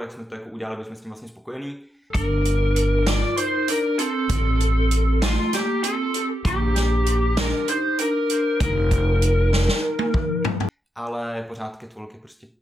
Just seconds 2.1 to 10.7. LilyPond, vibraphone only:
\new Staff \with { instrumentName = "Vibraphone" } { \time 7/8 \key bes \major \tempo 4 = 98 d'4. f'8 ees'8 d'8 c'8~ | c'4. a8 bes8 c'8. r16 | bes4. d'8 ees'8 d'4 | ees'2. r8 | }